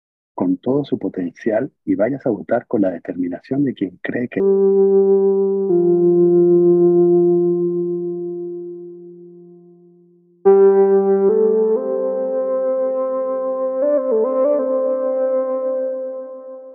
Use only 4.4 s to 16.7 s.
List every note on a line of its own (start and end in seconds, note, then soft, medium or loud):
4.40 5.71 G4 medium
5.69 8.98 F4 medium
10.45 11.30 G4 medium
11.29 11.77 A4 medium
11.76 13.83 C5 medium
13.82 13.99 D5 medium
13.97 14.13 C5 medium
14.11 14.25 A4 medium
14.24 14.33 C5 medium
14.33 14.46 C5 medium
14.44 14.58 D5 medium
14.59 16.47 C5 medium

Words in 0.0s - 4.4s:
con todo su potencial y vayas a votar con la determinación de quien cree que